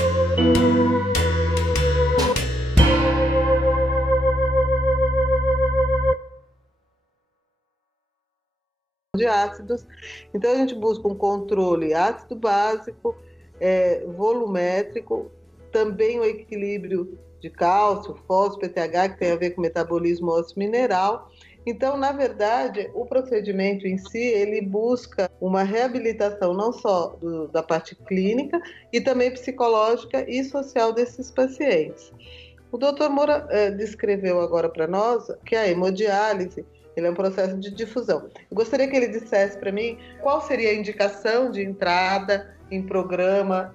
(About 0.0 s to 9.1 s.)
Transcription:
Already playing: tonewheel organ F2 C5
0.37 hollow-body jazz guitar F3 B3 E4, tonewheel organ B4
0.55 tonewheel organ G2, hollow-body jazz guitar F3 B3 E4, kick, ride
1.15 tonewheel organ E2, kick, hi-hat pedal, ride
1.57 ride
1.75 tonewheel organ D2, kick, ride
2.17 tonewheel organ D2, snare
2.35 tonewheel organ B1, kick, hi-hat pedal, ride
2.77 tonewheel organ C2 C5, hollow-body jazz guitar E3 A#3 D4, kick, crash

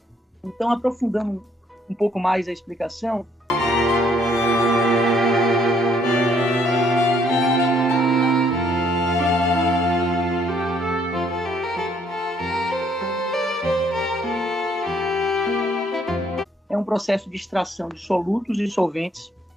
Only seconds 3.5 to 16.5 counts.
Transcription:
Already playing: cello D2
3.59 cello A#2, viola F4, violin G4 A#5
3.88 violin C6
4.19 viola F4, violin G4 D6
6.03 cello B2, viola F4, violin G4 D5
6.35 violin E5
6.65 viola F4, violin G4 F5
6.96 violin F5
7.27 cello C3, viola F4, violin A4 G5
7.59 violin F5
7.89 viola E4, violin A#4 A5
8.22 violin G5
8.54 cello F2, viola F4, violin A4 F5
9.19 viola D4
9.51 viola E4
9.84 viola F4
10.16 viola F4
10.48 viola G4
10.81 viola A4
11.13 cello F2, violin C4 F4
11.30 violin F4 A4
11.45 violin E4 G4
11.62 violin G4 A#4
11.76 viola F3, violin F4 A4
12.08 violin F4 A4
12.39 cello F2, violin G4 A#4
12.71 violin A4 C5
13.01 viola G3
13.32 violin A#4 D5
13.62 cello E2, violin G4 C5
13.93 violin G4 A#4
14.24 viola A#3, violin F4 A4
14.85 cello E2, violin E4 G4
15.46 viola A#3
15.92 violin C4 E4
16.08 cello F2, violin C4 F4
16.38 violin E4 G4

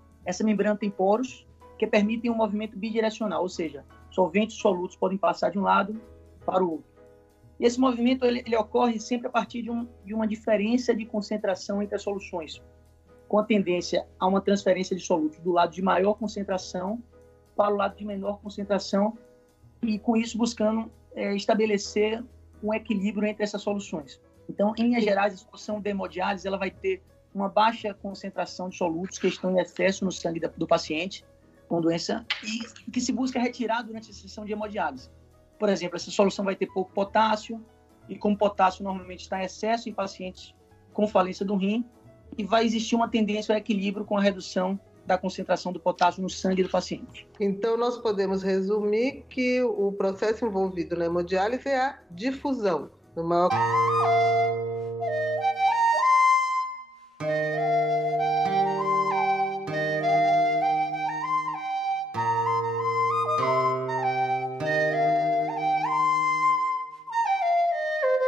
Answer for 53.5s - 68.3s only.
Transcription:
53.51 guzheng A#2, xiao A#5
53.56 dizi A#5
53.69 xiao C6, dizi C6
53.88 dizi D#6
54.00 xiao F5, dizi F5
55.00 xiao F5, dizi F5
55.07 xiao D#5, dizi D#5
55.38 xiao G5, dizi G5
55.54 dizi G5, xiao G5
55.68 xiao A#5, dizi A#5
55.94 xiao D#5
55.98 xiao C6
56.02 dizi C6
57.20 guzheng D#3, xiao D#5
57.27 dizi D#5
57.54 xiao F5, dizi F5
57.60 xiao G5
57.68 xiao F5
58.18 dizi G5
58.45 guzheng G3, xiao G5
58.50 dizi G5
58.65 dizi A#5
58.78 xiao C6, dizi C6
59.08 xiao G5, dizi G5
59.67 guzheng D#3, xiao D#5
59.72 dizi D#5
60.01 xiao F5, dizi F5
60.09 xiao G5
60.16 xiao F5
60.24 xiao G5
60.32 xiao F5
60.62 dizi G5, xiao G5
60.92 xiao G5, dizi G5
61.06 xiao A#5, dizi A#5
61.22 xiao C6, dizi C6
61.48 dizi A#5
61.54 xiao G5, dizi G5
62.14 guzheng A#2, dizi A#5, xiao A#5
62.46 dizi C6
62.63 dizi A#5, xiao A#5
62.78 xiao C6, dizi C6
63.11 dizi D#6
63.25 xiao D#5, dizi D#6
63.38 guzheng C3, xiao C6
63.42 dizi C6
63.47 xiao A#5
63.52 xiao C6
63.88 dizi A#5
63.93 xiao A#5
63.98 xiao G5
64.03 dizi G5
64.60 guzheng D#3, xiao D#5
64.65 dizi D#5
64.91 xiao F5, dizi F5
65.49 dizi A#5
65.55 xiao G5, dizi G5
65.85 xiao C6, dizi C6
65.92 xiao A#5
65.99 xiao C6
67.07 xiao A#5 C6
67.12 dizi A#5
67.25 xiao G5, dizi G5
67.42 dizi F5, xiao F5
67.68 dizi F5
67.72 dizi D#5, xiao D#5
68.03 dizi C5
68.19 dizi C5, xiao C5

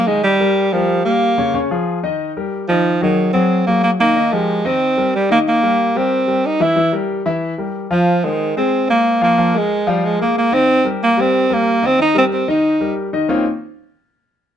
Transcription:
0.07 grand piano D#3 D#4 D#5, alto saxophone G#3
0.24 alto saxophone G3
0.40 grand piano G3 G4 A#4
0.72 alto saxophone F3, grand piano G3 G4 A#4
1.05 grand piano G3 G4 A#4, alto saxophone A#3
1.38 grand piano C#3 C#4 C#5
1.54 grand piano C#3 C#4 C#5
1.71 grand piano F3 F4 G#4
2.03 grand piano D#3 D#4 D#5
2.37 grand piano G3 G4 A#4
2.69 grand piano D#3 D#4 D#5, alto saxophone F3
3.02 alto saxophone D#3, grand piano F#3 F#4 G#4
3.33 grand piano F#3 F#4 G#4, alto saxophone C4
3.67 grand piano F#3 F#4 G#4, alto saxophone A#3
3.84 alto saxophone A#3
3.99 grand piano D#3 D#4 D#5, alto saxophone A#3
4.16 grand piano D#3 D#4 D#5
4.32 grand piano F3 G4 A#4, alto saxophone G#3
4.65 grand piano D#3 D#4 D#5, alto saxophone C4
4.97 grand piano G3 G4 A#4
5.16 alto saxophone G3
5.30 grand piano D#3 D#4 D#5, alto saxophone A#3
5.48 alto saxophone A#3
5.63 grand piano G3 G4 A#4
5.96 grand piano G3 G4 A#4, alto saxophone C4
6.27 grand piano G3 G4 A#4
6.46 alto saxophone D#4
6.60 grand piano E3 E4 E5, alto saxophone E4
6.76 grand piano E3 E4 E5
6.93 grand piano G3 G4 A#4
7.26 grand piano E3 E4 E5
7.58 grand piano G3 G4 A#4
7.91 grand piano F3 F4 F5, alto saxophone F3
8.24 alto saxophone D#3, grand piano G#3 G#4 C5
8.57 grand piano G#3 G#4 C5, alto saxophone C4
8.89 grand piano G#3 G#4 C5, alto saxophone A#3
9.21 grand piano F3 F4 F5, alto saxophone A#3
9.38 grand piano F3 F4 F5
9.54 grand piano G#3 G#4 A#4, alto saxophone G#3
9.87 grand piano F3 F4 F5, alto saxophone G3
10.05 alto saxophone G#3
10.19 grand piano G#3 G#4 A#4, alto saxophone A#3
10.38 alto saxophone A#3
10.52 grand piano D#3 D#4 D#5, alto saxophone C4
10.84 grand piano G3 G4 A#4
11.04 alto saxophone A#3
11.17 grand piano G3 G4 A#4, alto saxophone C4
11.50 grand piano G3 G4 A#4, alto saxophone A#3
11.82 grand piano D#3 D#4 D#5
11.87 alto saxophone C4
11.99 grand piano D#3 D#4 D#5, alto saxophone D#4
12.14 grand piano G3 G4 A#4, alto saxophone C4
12.33 alto saxophone C4
12.48 grand piano D#3 D#4 D#5, alto saxophone D#4
12.80 grand piano G3 G4 A#4
13.13 grand piano D#3 D#4 D#5
13.29 grand piano D#3 A#3 C4 C#4 D#4 F4

